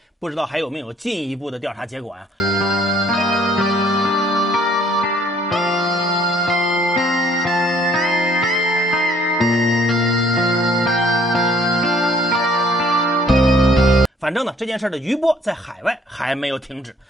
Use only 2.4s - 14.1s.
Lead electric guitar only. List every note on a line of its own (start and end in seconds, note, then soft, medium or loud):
2.40 3.14 F5 medium
3.13 3.61 D#5 soft
3.61 5.01 D5 soft
5.52 6.53 F5 medium
6.50 6.97 C6 medium
6.98 7.43 A#5 medium
7.47 7.95 A5 medium
7.96 8.42 C6 medium
8.44 9.15 C6 medium
9.15 9.40 A#5 medium
9.41 9.91 A#5 medium
9.89 10.87 F5 medium
10.87 11.32 G5 medium
11.35 11.84 F5 medium
11.85 12.34 F5 medium
12.35 13.02 D5 soft
13.29 13.79 D#5 medium
13.77 14.05 F5 medium